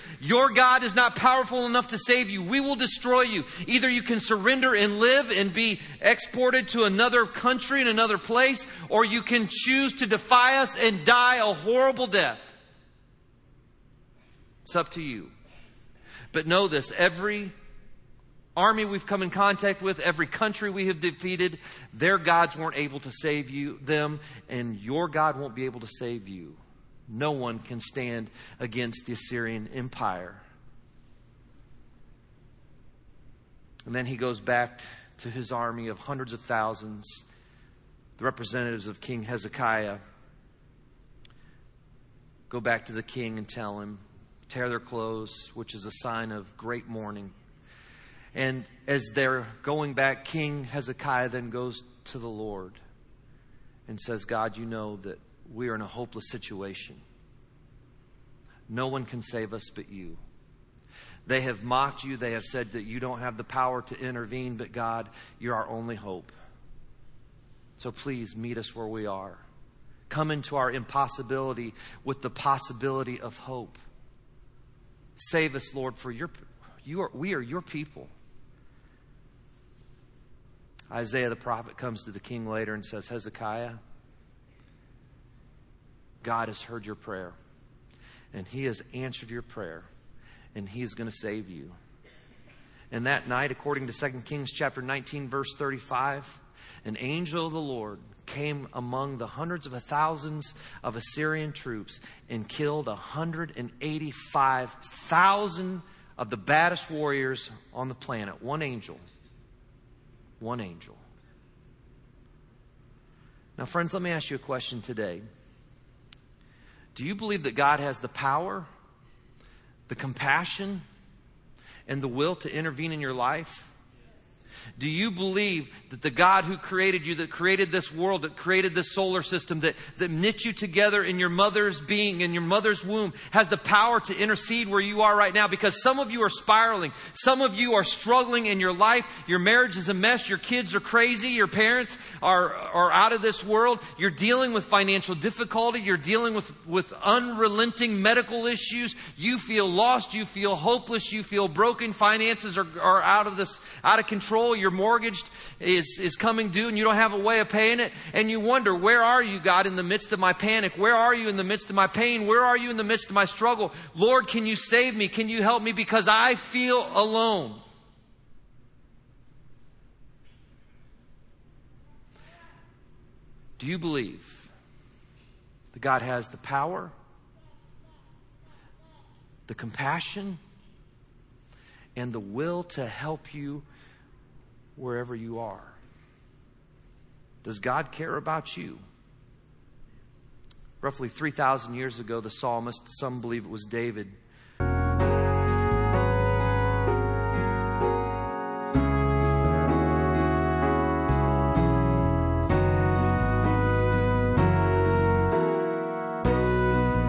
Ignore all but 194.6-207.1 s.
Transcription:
194.60 195.00 E1 medium
194.60 194.96 F#3 medium
194.60 195.00 F#3 medium
194.60 195.00 A#3 medium
194.60 194.97 C#4 soft
194.60 195.01 C#4 medium
194.60 194.97 F#4 soft
194.60 195.01 F#4 medium
194.60 194.97 A#4 soft
194.60 194.98 A#4 medium
194.60 202.45 C#5 medium
194.60 198.71 F#5 medium
194.60 194.98 C#6 medium
194.99 195.66 F#1 loud
194.99 195.46 F#2 medium
194.99 195.47 C#3 medium
194.99 198.71 F#3 medium
194.99 195.47 F#3 medium
194.99 195.47 A#3 medium
194.99 195.46 C#4 medium
194.99 202.46 G#4 medium
194.99 195.45 G#4 medium
194.99 195.96 G#4 medium
194.99 198.71 A#5 medium
195.46 195.92 F#3 soft
195.46 195.94 A#3 soft
195.46 195.94 C#4 medium
195.46 195.93 G#4 medium
195.71 198.24 G#1 medium
195.93 196.40 F#3 medium
195.93 196.39 C#4 medium
195.93 196.84 F#4 soft
195.93 196.84 G#4 soft
195.93 196.38 G#4 medium
195.93 196.90 B4 loud
195.93 196.84 C#5 soft
196.40 197.35 F#3 soft
196.40 197.34 C#4 soft
196.40 197.33 G#4 medium
196.87 197.78 F#4 soft
196.87 197.78 G#4 soft
196.87 197.78 A#4 medium
196.87 198.28 A#4 medium
197.33 197.79 F#3 soft
197.33 197.80 A#3 soft
197.33 197.81 C#4 medium
197.33 197.81 G#4 medium
197.80 198.74 F#3 medium
197.80 198.75 A#3 medium
197.80 198.75 C#4 medium
197.80 198.72 F#4 soft
197.80 198.72 G#4 soft
197.80 198.76 G#4 medium
197.80 198.72 A#4 soft
198.74 199.41 C#2 medium
198.74 199.21 C#3 medium
198.74 202.46 C#3 medium
198.74 199.21 E3 medium
198.74 199.22 C#4 medium
198.74 199.21 E4 medium
198.74 199.65 G#4 loud
198.74 199.19 G#4 medium
198.74 202.46 E5 medium
198.74 200.61 C#6 medium
199.21 199.68 C#4 soft
199.21 199.69 E4 soft
199.21 199.68 G#4 medium
199.44 201.05 D#2 medium
199.68 200.59 C#4 soft
199.68 200.16 C#4 medium
199.68 200.59 E4 soft
199.68 200.15 E4 medium
199.68 201.99 F#4 loud
199.68 200.59 G#4 soft
199.68 200.13 G#4 medium
200.15 201.10 C#4 soft
200.15 201.09 E4 soft
200.15 201.07 G#4 medium
200.62 201.53 C#4 soft
200.62 201.53 E4 soft
200.62 201.53 G#4 medium
200.62 202.48 B5 medium
201.08 201.53 C#2 medium
201.08 201.55 C#4 soft
201.08 201.56 E4 medium
201.08 201.56 G#4 medium
201.55 201.99 B1 medium
201.55 202.49 E3 medium
201.55 202.46 C#4 soft
201.55 202.50 C#4 medium
201.55 202.47 E4 soft
201.55 202.50 E4 medium
201.55 202.47 G#4 soft
201.55 202.51 G#4 medium
202.03 202.46 E1 medium
202.49 203.16 F#1 loud
202.49 202.96 F#2 medium
202.49 202.96 D#3 medium
202.49 204.33 F#3 medium
202.49 202.97 F#3 medium
202.49 202.96 B3 medium
202.49 202.95 D#4 medium
202.49 202.94 F#4 medium
202.49 203.46 F#4 loud
202.49 204.36 B4 medium
202.49 204.36 D#5 medium
202.49 206.21 F#5 medium
202.49 204.35 D#6 medium
202.95 203.41 F#3 soft
202.95 203.43 B3 soft
202.95 203.43 D#4 medium
202.95 203.43 F#4 medium
203.20 204.33 G#1 medium
203.42 203.90 F#3 medium
203.42 204.34 B3 soft
203.42 203.90 B3 medium
203.42 204.35 D#4 soft
203.42 203.90 D#4 medium
203.42 204.35 F#4 medium
203.42 203.89 F#4 medium
203.42 204.37 B4 loud
203.90 204.38 F#3 soft
203.90 204.38 B3 soft
203.90 204.38 D#4 medium
203.90 204.37 F#4 soft
204.37 205.27 F#1 loud
204.37 204.84 F#2 medium
204.37 204.84 C#3 medium
204.37 204.85 E3 medium
204.37 206.21 F#3 medium
204.37 204.85 A#3 medium
204.37 204.83 E4 medium
204.37 204.82 F#4 medium
204.37 206.23 A#4 medium
204.37 205.74 A#4 loud
204.37 206.23 E5 medium
204.37 206.23 C#6 medium
204.83 205.29 E3 soft
204.83 205.30 A#3 soft
204.83 205.31 E4 soft
204.83 205.31 F#4 medium
205.30 206.24 E3 medium
205.30 206.25 A#3 medium
205.30 206.22 E4 soft
205.30 206.26 E4 medium
205.30 206.23 F#4 soft
205.30 206.26 F#4 medium
205.30 206.22 A#4 soft
206.24 206.91 B1 loud
206.24 206.71 B2 medium
206.24 206.72 F#3 medium
206.24 207.08 B3 medium
206.24 206.72 B3 medium
206.24 206.72 D#4 medium
206.24 206.70 F#4 medium
206.24 207.08 B4 medium
206.24 207.08 B4 loud
206.24 207.08 D#5 medium
206.24 207.08 F#5 medium
206.24 207.08 D#6 medium
206.71 207.08 B3 soft
206.71 207.08 D#4 soft
206.71 207.08 F#4 medium
206.94 207.08 A#1 medium

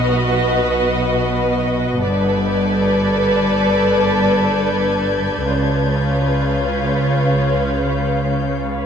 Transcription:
0.00 1.98 B1 medium
0.00 1.98 B2 soft
0.00 1.97 F#4 soft
0.00 1.97 B4 soft
0.00 1.98 B4 soft
0.00 1.97 D#5 soft
0.00 1.98 D#5 soft
0.00 1.97 F#5 soft
0.00 1.56 D#6 soft
0.00 1.56 F6 soft
2.02 5.44 G1 soft
2.02 5.44 G2 medium
2.02 5.44 A4 soft
2.02 5.44 B4 soft
2.02 5.44 B4 medium
2.02 5.44 D5 medium
2.02 5.48 D5 soft
2.02 5.48 A5 soft
2.02 8.56 G6 soft
2.02 7.68 G#6 soft
5.47 8.79 C#2 soft
5.47 8.79 C#3 soft
5.47 8.79 F4 soft
5.47 8.79 B4 soft
5.47 8.85 B4 soft
5.47 8.85 C#5 soft
5.47 8.79 C#5 soft
5.47 8.85 F5 soft

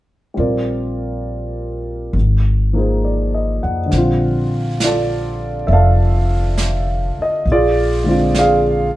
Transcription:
0.34 2.10 A#1 medium
0.34 2.13 G3 soft
0.34 2.14 C4 soft
0.34 2.14 F4 soft
0.39 2.15 A#4 soft
0.39 2.15 D5 soft
2.13 3.58 G#1 medium
2.73 3.91 F3 soft
2.73 3.91 A#3 soft
2.73 3.92 D#4 soft
2.73 3.92 G#4 soft
2.78 3.93 C5 soft
3.05 3.60 D5 soft
3.34 3.79 D#5 soft
3.63 3.90 F2 soft
3.63 4.08 F#5 soft
3.86 7.42 D3 soft
3.90 5.65 A#1 medium
3.90 7.45 G3 soft
3.90 7.46 C4 soft
3.90 brush sweep soft
3.90 snare soft
3.97 4.83 F4 soft
4.80 6.55 F4 soft
4.80 5.68 D5 medium
4.80 snare soft
4.80 hi-hat pedal soft
4.85 5.72 A4 soft
5.67 7.13 F1 medium
5.67 5.70 E5 medium
5.67 brush sweep soft
5.72 7.43 A4 medium
5.72 7.43 D5 soft
5.72 7.23 F5 medium
6.58 snare soft
6.58 hi-hat pedal soft
7.19 7.49 D#5 medium
7.19 muted upright bass stroke soft
7.46 8.96 A#1 medium
7.46 brush sweep soft
7.51 8.07 F4 medium
7.51 8.37 G#4 medium
7.51 8.33 D5 medium
8.04 8.96 D3 soft
8.04 8.96 G#3 soft
8.04 8.96 C4 soft
8.09 8.96 F4 soft
8.35 8.96 D5 medium
8.35 snare soft
8.35 hi-hat pedal soft
8.39 8.96 G#4 medium
8.39 8.96 F5 medium

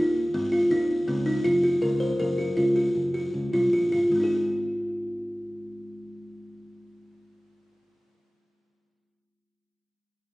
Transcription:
0.00 0.26 D#2 medium
0.00 0.19 D#4 medium
0.34 0.63 G#1 medium
0.34 0.45 C4 medium
0.52 0.63 F4 soft
0.70 1.00 D#2 medium
0.70 0.93 D#4 medium
1.08 1.37 C#2 medium
1.08 1.18 C4 medium
1.26 1.37 D#4 medium
1.44 1.74 F#1 medium
1.44 1.55 F4 medium
1.63 1.74 F#4 medium
1.82 2.11 C#2 medium
1.82 1.93 A#4 medium
2.00 2.11 C5 medium
2.19 2.49 F#1 medium
2.19 2.30 A#4 medium
2.38 2.49 F#4 soft
2.57 2.87 C#2 medium
2.57 2.68 F4 soft
2.76 2.98 F#4 soft
2.95 3.25 F#1 medium
3.14 3.37 F#4 soft
3.34 3.49 C#2 medium
3.53 3.71 C2 medium
3.53 3.65 F4 soft
3.73 3.91 A#1 soft
3.73 3.84 F#4 medium
3.92 4.10 G#1 soft
3.92 4.04 F4 medium
4.11 7.99 G#1 medium
4.11 7.99 G#3 soft
4.16 8.03 C4 soft
4.20 8.07 D#4 soft
4.20 8.11 G#4 soft

